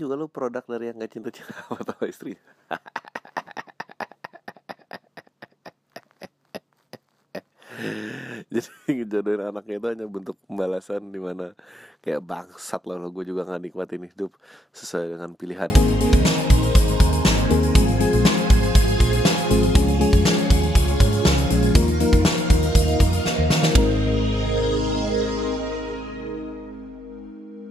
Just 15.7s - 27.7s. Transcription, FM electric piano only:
\new Staff \with { instrumentName = "FM electric piano" } { \time 4/4 \key aes \major \tempo 4 = 120 << { r1 | r1 | r1 | r2. f''8 bes'8~ |
bes'8 r2. r8 | r1 | } \\ { <ees bes c' aes'>8 <ees bes c' aes'>4~ <ees bes c' aes'>16 r4. r16 <ees bes c' aes'>8 | <f aes c' aes'>8 <f aes c' aes'>4~ <f aes c' aes'>16 r4. r16 <f aes c' aes'>8 | <f aes des' aes'>8 <f aes des' aes'>4~ <f aes des' aes'>16 r4. r16 <f aes des' aes'>8 | <f bes ees' bes'>8 <f bes ees' bes'>4~ <f bes ees' bes'>16 r2 r16 |
<aes c' ees' bes'>1~ | <aes c' ees' bes'>1 | } >> }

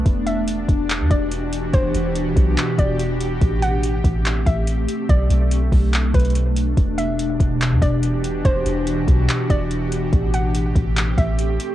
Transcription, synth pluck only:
\new Staff \with { instrumentName = "Synth pluck" } { \time 4/4 \key e \minor \tempo 4 = 143 r8 e''2 d''4. | c''2~ c''8 d''4. | r8 fis''2 e''4. | d''2~ d''8 b'4. |
r8 e''2 d''4. | c''2~ c''8 d''4. | r8 fis''2 e''4. | }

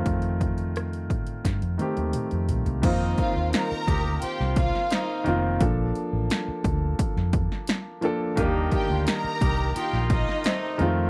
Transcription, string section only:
\new Staff \with { instrumentName = "String section" } { \time 4/4 \key f \mixolydian \tempo 4 = 87 r1 | r8 <f' f''>8 <bes' bes''>4 <g' g''>8 <f' f''>4 r8 | r1 | r8 <g' g''>8 <bes' bes''>4 <g' g''>8 <ees' ees''>4 r8 | }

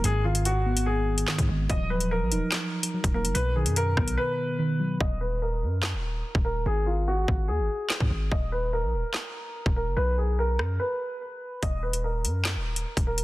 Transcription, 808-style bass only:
\new Staff \with { instrumentName = "808-style bass" } { \clef bass \time 4/4 \key ees \minor \tempo 4 = 145 aes,,2. r16 aes,16 aes,,8 | ees,,4~ ees,,16 bes,,16 ees,,16 r4. ees,,8 ges,,16 | b,,8. fis,8. b,,8 r2 | ees,,4. ges,8. ees,,8. r16 ees,,8. |
aes,,4. aes,,8 ees,16 aes,,16 r8. aes,16 aes,,8 | ees,,4~ ees,,16 bes,,16 ees,,16 r4. ees,,8 ges,,16 | b,,4. fis,8 r2 | ees,,4. ges,8. ees,,8. r16 ees,,8. | }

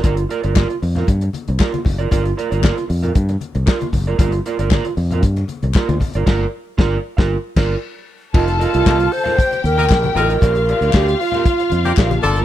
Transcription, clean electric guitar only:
\new Staff \with { instrumentName = "Clean electric guitar" } { \time 4/4 \key g \minor \tempo 4 = 116 <f' bes' d''>16 r16 <f' bes' d''>16 <f' bes' d''>16 <f' bes' d''>16 r8 <f' bes' f''>16 r4 <f' bes' d''>16 r8 <f' bes' d''>16 | <f' bes' d''>16 r16 <f' bes' d''>16 <f' bes' d''>16 <f' bes' d''>16 r8 <f' bes' f''>16 r4 <f' bes' d''>16 r8 <f' bes' d''>16 | <f' bes' d''>16 r16 <f' bes' d''>16 <f' bes' d''>16 <f' bes' d''>16 r8 <f' bes' f''>16 r4 <f' bes' d''>16 r8 <f' bes' d''>16 | <f' bes' d''>8 r8 <f' bes' d''>8 r16 <f' bes' f''>8 r16 <f' bes' d''>8 r4 |
<f' bes' ees''>16 r16 <f' bes' ees''>16 <f' bes' ees''>16 <f' bes' ees''>16 r8 <f' bes' f''>16 r4. <f' bes' ees''>16 <f' bes' ees''>16 | <g' bes' d''>16 r16 <g' bes' d''>16 <g' bes' d''>16 <g' bes' d''>16 r8 <g' bes' f''>16 r4 <g' bes' d''>16 r8 <bes f' a'>16 | }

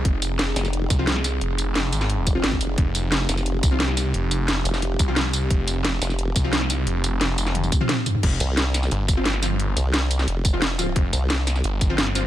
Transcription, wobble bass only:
\new Staff \with { instrumentName = "Wobble bass" } { \clef bass \time 4/4 \key f \minor \tempo 4 = 176 r4. f,,4 r4. | r2 r8 f,,8 aes,,8 f,,8 | r4. f,,4 r4. | r4. f,,4 r4. |
r4. f,,4 r4. | r1 | r8 c,4. r2 | r8 c,4. f,,2 |
r8 c,4. r2 | }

